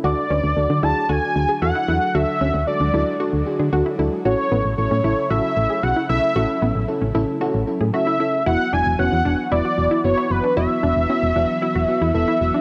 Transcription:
Already playing: A3
0.04 D2 D3 F#3 D4 F#4 A4 D5
0.30 D2 C#4 D4 F#4 B4
0.44 D2
0.57 D2 D4 F#4 A4
0.70 D3 D4
0.83 D2 D4 E4 F#4 G#4 A5
1.09 D2 D4 F#4 A4 G#5
1.36 D2 D4 F#4 G#4
1.49 G#4
1.62 E2 D4 F#4 A4 F#5
1.75 E4
1.88 E2 D4 E4 F#4 A4
2.15 D2 G#3 D4 F#4 A4 E5
2.41 D2 C#4 D4 F#4 A4
2.54 D2
2.67 D4 F#4 A4 D5
2.80 D2 D4
2.94 D2 D4 E4 F#4 A4
3.20 D4 F#4 A4
3.33 D2
3.46 D4 F#4 G#4
3.59 D3 G#4
3.73 D2 D4 F#4 A4
3.86 E4
3.99 D2 D4 E4 F#4 A4
4.25 A1 C#3 A3 C#4 E4 F#4 A4 C#5
4.52 A1 B3 C#4 E4 A4
4.65 A1
4.78 A1 C#4 E4 A4 C#5
4.91 A2 C#4
5.04 A1 C#4 E4 A4
5.30 A1 C#4 E4 F#4 A4 E5
5.57 A1 C#4 E4 A4
5.70 G#4
5.83 B1 C#4 E4 F#4 G#4 F#5
5.96 E4
6.09 B1 C#4 E4 A4 E5
6.36 A1 C#4 E4 F#4 A4
6.62 A1 B3 C#4 E4 A4
6.75 A1
6.88 C#4 E4 A4
7.02 A1 C#4
7.15 A1 C#4 E4 A4
7.41 C#4 E4 F#4 A4
7.54 A1
7.67 C#4 E4 A4
7.81 A2 G#4
7.93 C#4 E4 F#4 A4 E5
8.07 E4
8.20 C#4 E4 A4
8.46 E1 E3 F#3 B3 E4 F#4 F#5
8.73 E1 B3 D4 E4 F#4 G#5
8.86 E1
8.99 E1 B3 C#4 E4 F#4 F#5
9.12 E2
9.25 E1 B3 D4 E4 F#4
9.51 E1 B3 E4 F#4 D5
9.65 F#4
9.78 E1 B3 E4 F#4
9.91 E4
10.04 F#1 B3 E4 F#4 C#5
10.18 E4
10.30 F#1 B3 E4 F#4 B4
10.44 D4
10.57 E1 B3 E4 F#4 E5
10.83 E1 B3 D4 E4 F#4
10.96 E1
11.09 B3 C#4 E4 F#4
11.23 E1
11.36 E1 B3 D4 E4 F#4
11.62 B3 E4 F#4
11.75 E1 F#4
11.88 B3 E4 F#4
12.02 E2 E4
12.14 E1 B3 E4 A4 E5
12.28 E4
12.41 E1 B3 E4 F#4
12.54 D4

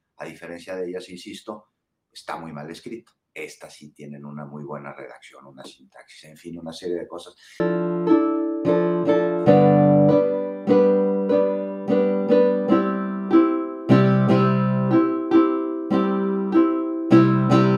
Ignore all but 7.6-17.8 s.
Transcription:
Already playing: F3 D4 E4 A4
8.07 D4 E4 A4
8.65 F3 D4 E4 A4
9.05 F3 D4 E4 A4
9.46 G2 D3 G3 B3 D4 B4
10.09 G3 B3 D4 B4
10.67 G3 B3 D4 B4
11.29 G3 B3 D4 B4
11.88 G3 B3 D4 B4
12.28 G3 B3 D4 B4
12.68 G3 C4 E4 G4
13.31 C4 E4 G4
13.89 C3 G3 C4 E4 G4
14.28 C3 G3 C4 E4 G4
14.91 C4 E4 G4
15.31 C4 E4 G4
15.90 G3 C4 E4 G4
16.52 C4 E4 G4
17.10 C3 G3 C4 E4 G4
17.50 C3 G3 C4 E4 G4

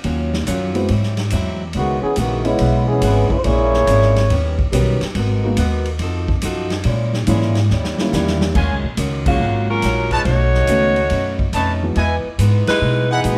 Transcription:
0.03 D#2 D#3 F#3 C#4 F4, ride
0.33 snare
0.46 F#2 D#3 F#3 C#4 F4, hi-hat pedal, ride
0.74 G#3 B3 C4 E4 F#4, ride
0.88 G#2 F#3 C4 E4, ride
1.03 snare
1.17 snare, ride
1.30 E2 G#2 F#3 C4 E4, hi-hat pedal, ride
1.73 C#2 C#3 D#3 G#3 B3 E4 F#4, ride
2.01 E3 B3 C#4 G#4, muted upright bass stroke
2.16 A#1 C#3 D#3 G#3 B3 E4 F#4, hi-hat pedal, ride
2.44 G#3 B3 C#4 E4 D#5, ride
2.59 B1 C#3 G#3 B3, ride
2.63 E4
2.87 E3 B3 C#4 G#4
3.01 G#1 C#3 G#3 B3 E4, hi-hat pedal, ride
3.30 G#3 C#4 E4 B4, muted upright bass stroke, kick
3.38 C5
3.44 A#1 A#2 G#3 A#3 C#4 E4 G#4 C#5, ride
3.73 snare
3.87 G#1 A#2 G#3 C#4 E4, hi-hat pedal, ride
4.02 snare
4.16 snare, ride
4.29 D#2 D#3 B3 C#4 G4, ride
4.59 kick
4.72 B1 D#3 G3 B3 C#4 D#4 F#4 G4, hi-hat pedal, ride
5.01 muted upright bass stroke, snare, ride
5.15 G#1 G#3 B3 F#4 A#4, ride
5.44 G#3 A#3 B3 D#4 F#4
5.57 D#2 G#3 B3 F#4 A#4, hi-hat pedal, ride
5.85 ride
5.99 F2 F3 D#4 F#4, ride
6.03 A4
6.28 kick
6.42 F#2 F3 D#4 F#4 A4, hi-hat pedal, ride
6.70 snare, ride
6.83 A#2 G#3 C#4, ride
6.88 E4
7.13 snare
7.27 G#2 A#2 E3 G#3 A#3 C#4 E4, hi-hat pedal, ride
7.41 snare
7.55 snare, ride
7.70 D#2 D#3 G3 C#4 E4, snare
7.84 snare
7.98 D#3 G3 A#3 C#4 E4, snare
8.12 E2 D#3 G3 C#4 E4, snare, hi-hat pedal
8.27 snare
8.41 snare
8.54 D#2 D#3 G#3 C#4 F#4 C#5 F5 G#5, kick, crash
8.71 C#2
8.84 A#1
8.97 C#2 D#3 G#3 C#4 F#4, hi-hat pedal, ride
9.26 C#3 F#3 G#3 A#3 C#4 F4 F#4 F5, kick, crash
9.40 G#1 D#3 G#3 C#4 F#4
9.69 F#3 C#4 F4 A#4
9.82 A#1 D#3 G#3 C#4 F#4, snare, hi-hat pedal, ride
10.10 G#3 C#4 D#4 F4 B4 C#5 A5, kick, ride
10.25 B1 B2 A3 C#4 D#4 F#4 C#5, ride
10.54 snare
10.67 C#2 B2 D#3 A3 B3 C#4 D#4 F#4, hi-hat pedal, ride
10.96 ride
11.10 F#2 B2 A3 C#4 D#4, ride
11.39 kick
11.52 F2 B2 A3 C#4 D#4 B4 C#5 A5, hi-hat pedal, ride
11.83 E3 G#3 B3 D#4 F#4
11.96 E2 E3 G#3 B3 D#4 E4 B4 D#5 G#5, ride
12.25 muted upright bass stroke
12.38 G#2 E3 G#3 B3 D#4, hi-hat pedal, ride
12.67 G#3 D#4 E4 B4, muted upright bass stroke, snare, ride
12.81 B2 E3 G#3 B3 D#4
13.10 E3 B3 D#4 E4 G#4 B4 D#5 F#5
13.24 A#2 E3 G#3 B3 D#4 F#4, hi-hat pedal, ride

